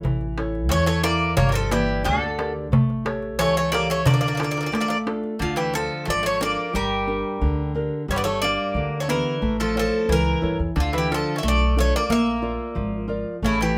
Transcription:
Already playing: E4 A4 C#5
0.03 A1 E3, darbuka dum
0.21 darbuka tek
0.38 E4 A4 C#5, darbuka tek
0.55 darbuka tek
0.69 E2 E3 A3 C#5, darbuka tek
0.86 A3 C#5, darbuka tek
1.03 A#3 E4 A4 D5 E5, darbuka tek
1.37 G1 G3 A#3 C#5, darbuka dum
1.49 G3 A#4
1.54 F3 A4, darbuka tek
1.71 E3 A#3 G4 D5, darbuka tek
1.89 darbuka tek
2.04 D2 D3 A4, darbuka tek
2.23 darbuka tek
2.39 G4 A#4 D5, darbuka tek
2.72 A1 A3, darbuka dum
2.90 darbuka tek
3.05 G4 A4 C#5, darbuka tek
3.22 darbuka tek
3.39 C#2 E3 A3 C#5, darbuka tek
3.56 A3 C#5, darbuka tek
3.72 A#3 G4 A4 C#5 D5, darbuka tek
3.90 A3 C#5
4.06 D2 D3 A3 D5, darbuka dum
4.11 A#3 D5
4.21 A#3 D5, darbuka tek
4.28 A#3 D5
4.35 A#3 D5
4.40 A#3 D4 F4 A4, darbuka tek
4.44 D5
4.51 A#3 D5
4.57 A#3 D5, darbuka tek
4.63 A#3 D5
4.72 A1 A3 A#3 D5, darbuka tek
4.81 A#3 D5
4.88 A#3 D5, darbuka tek
5.06 D4 F4 A4, darbuka tek
5.24 darbuka tek
5.39 D2 D3 F4
5.56 E3 G4
5.74 F3 D4 F4 A4
6.05 G#1 F3 A3
6.10 D5
6.23 A3 C#5
6.41 A#3 D4 F4 A4 D5
6.73 G1 G3 A#4
7.07 D4 G4 A#4
7.41 D2 D3
7.75 D4 G4 A#4
8.08 G1 G3 C#5
8.16 B3 D5
8.24 A3 C#5
8.42 A#3 D4 D5
8.74 D2 D3
9.00 A3 C#5
9.08 E3 B3 D4 G4 A#4
9.42 A1 A3
9.60 F3 A4
9.75 F3 E4 C#5
9.79 A4
10.09 C#2 E3 A#4
10.42 G2 E4 A4 C#5
10.59 E2
10.76 D2 D3
10.80 F4
10.93 E3
10.98 G4
11.10 F3 D4 F4 A4
11.14 A4
11.36 C#4 E5
11.43 B1 A3
11.48 D5
11.76 A3 D4 F4 A4 C#5
11.96 A#3 D5
12.09 A#1 A#3 E5
12.42 F4 A#4 D5
12.75 G#1 F3
13.08 F4 A#4 D5
13.42 A1 C#3 A3 E4
13.61 E3 G4

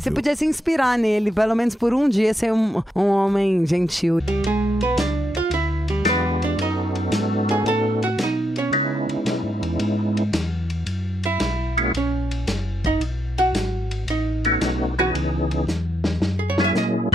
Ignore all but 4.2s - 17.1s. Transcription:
Already playing: C#2
4.28 G3 G4, ride
4.43 B1 G#4, ride
4.47 G#3
4.81 B3 B4, ride
4.96 C#2 D5, snare, hi-hat pedal, ride
5.00 D4
5.33 C#2 F4 F5, ride
5.50 D2 E4 E5, ride
5.88 G3 G4, ride
6.04 E2 G#3 B3 D4 F4 G4, snare, hi-hat pedal, ride
6.09 B3 B4
6.42 D4 D5, ride
6.57 F#2 B3 C#4 D#4 F#4 A4, ride
6.62 D#4 D#5
6.95 ride
7.11 G#2, snare, hi-hat pedal, ride
7.49 G#4 G#5, ride
7.64 A2, ride
7.68 A4 A5
8.02 F#4 F#5, ride
8.17 B2, snare, hi-hat pedal, ride
8.23 D#4 D#5
8.56 C#4 C#5, ride
8.72 C#3 G#3 B3 C#4 D#4 E4, ride
9.08 C#3, ride
9.25 B2, snare, hi-hat pedal, ride
9.43 G#2
9.61 E2, ride
9.79 G#2, ride
10.17 ride
10.32 E2, snare, hi-hat pedal, ride
10.70 ride
10.86 F#2, ride
11.23 E4 E5, ride
11.40 B1, snare, hi-hat pedal, ride
11.77 G#3 A#3 C#4 E4 F#4, ride
11.94 A#1 C#4 C#5, ride
12.31 ride
12.46 F#1, snare, hi-hat pedal, ride
12.84 D#4 D#5, kick, ride
13.00 B1, ride
13.38 F#4 F#5, ride
13.53 G#1, snare, hi-hat pedal, ride
13.91 ride
14.07 A1 D#4 D#5, ride
14.45 A3 B3 C#4 D#4 F#4, ride
14.61 B1, snare, hi-hat pedal, ride
14.99 E3 B3 C#4 D#4 F#4 G#4 F#5, ride
15.14 C#2, ride
15.51 ride
15.67 E2, snare, hi-hat pedal
16.04 snare
16.20 F#2, snare
16.39 G#4
16.50 C#5
16.58 F#3 A#3 C#4 E4 G#4, snare
16.64 E5
16.75 A#2 D#5, snare, hi-hat pedal

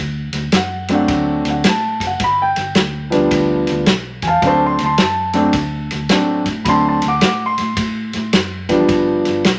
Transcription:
Already playing: D2
0.33 D2, snare, ride
0.52 F#2, snare, ride
0.56 F#5
0.88 F#3 A3 C4 D4, snare, ride
0.95 F#5
1.08 D2, kick, snare, ride
1.45 D2, snare, ride
1.50 F#5
1.64 A2, snare, ride
1.69 A5
2.00 F#1, kick, snare, ride
2.07 F#5
2.20 G1, kick, snare, ride
2.24 B5
2.42 G5
2.56 G1, snare, ride
2.75 D2, snare, ride
3.10 F3 G3 B3 D4, snare, ride
3.15 D2
3.31 D2, kick, snare, ride
3.67 D2, snare, ride
3.86 B1, snare, ride
4.22 E2 G#5, kick, snare, ride
4.27 F5 A5
4.42 D2 F#3 A3 C4 D4, kick, snare, ride
4.47 C5 A5
4.66 A5 C6
4.79 D2, snare, ride
4.84 A5 C6
4.98 F#2, snare, ride
5.02 A5
5.33 F#3 A3 C4 D4, snare, ride
5.53 D2, kick, snare, ride
5.91 D2, snare, ride
6.09 A2 F#3 A3 C4 D4, snare, ride
6.46 A2, kick, snare, ride
6.65 D2 F#3 A3 C4 D4 B5, kick, snare, ride
6.69 A5 C6
6.89 A5 C6
7.02 D2, snare, ride
7.08 F#5 D6
7.21 A2, snare, ride
7.26 F#5 D6
7.46 C6
7.58 A2, snare, ride
7.77 A2, kick, snare, ride
8.13 A2, snare, ride
8.33 F#2, snare, ride
8.69 A1 F3 G3 B3 D4, kick, snare, ride
8.89 G1, kick, snare, ride
9.25 G1, snare, ride
9.44 B1, snare, ride

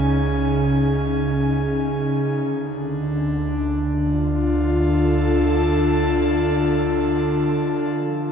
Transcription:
Already playing: C#2 C#3 C#4 D#4 G#4 G#5
2.37 D2 D3
2.54 D4
4.01 F4
4.63 A4
4.89 A5
7.98 F3
8.17 D#4

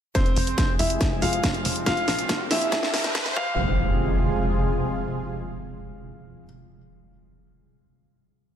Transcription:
0.15 C3 F3 G#3 C4 G#4 C5, kick, snare, closed hi-hat, riser
0.26 closed hi-hat
0.36 F1, open hi-hat
0.47 closed hi-hat
0.58 kick, snare, closed hi-hat
0.79 F1 E4 E5, open hi-hat
0.90 closed hi-hat
1.01 kick, snare, closed hi-hat
1.22 F1 F4 F5, open hi-hat
1.33 closed hi-hat
1.44 kick, snare, closed hi-hat
1.54 closed hi-hat
1.65 F1, open hi-hat
1.76 closed hi-hat
1.86 C#3 A#3 C4 F4 F5, kick, snare, closed hi-hat
1.97 closed hi-hat
2.08 A#1, snare, open hi-hat
2.19 closed hi-hat
2.29 kick, snare, closed hi-hat
2.51 A#1 E4 E5, snare, open hi-hat
2.61 closed hi-hat
2.72 kick, snare, closed hi-hat
2.83 snare
2.93 C2, snare, open hi-hat
3.04 snare, closed hi-hat
3.15 kick, snare, closed hi-hat
3.26 snare, closed hi-hat
3.36 F1 C3 F3 G#3 F4 G#4 F5, kick, impact

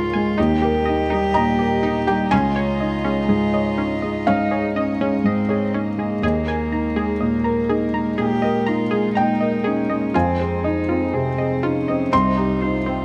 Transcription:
Already playing: C#2 G#2 G#3 F4 A#4 C#5
0.13 G#3 G#5
0.38 D#2 G3 D#4 G4 D#5
0.62 G4 A#4
0.85 D#4 D#5
1.10 G3 D#4
1.34 A#2 D#5 A#5
1.59 G4 A#4
1.83 D#4
2.07 G3 G4 G5
2.31 C#2 G#3 C#4 F4 G#5
2.56 C#5
2.80 D#4 D#5
3.04 G#3 C#4
3.29 G#2 G#4
3.54 C#5 D#5
3.78 C#4 D#4
4.02 G#3 D#5
4.27 G#2 C#4 D#4 F5
4.51 G#4 C#5
4.76 C#4 D#4 D#5
5.01 G#3 C#4
5.24 G#2 C4 D#5
5.49 G#4 C#5
5.73 A#3 C#4 D#4
5.98 G#3 G#4
6.22 D#2 G#3 D#4 G#4 A#4 D#5
6.46 A#4 G#5
6.72 D#4 A#5
6.96 G#3 G#4
7.20 A#2 D#5
7.44 A#4 A#5
7.69 D#4 G#4
7.94 G#3 A#5
8.18 A#2 G4 G#4
8.42 A#4 D#5
8.66 D#4 F4 A#5
8.91 G#3 G#4
9.15 A#2 D#4 G5 A#5
9.40 A#4 D#5
9.64 C#4 D#4 G#4
9.89 G#3 D#5
10.14 F2 C4 F4 C5 G#5
10.39 G#4 C5
10.64 D#4 D#5
10.89 C4 F4
11.13 C3 C4 G#4
11.38 G#4 D#5
11.63 C#4 D#4 F4
11.88 C4 D#5
12.11 C2 G3 C4 D#4 C6
12.38 D#4 G4
12.61 D#4 F4 C5
12.86 C4

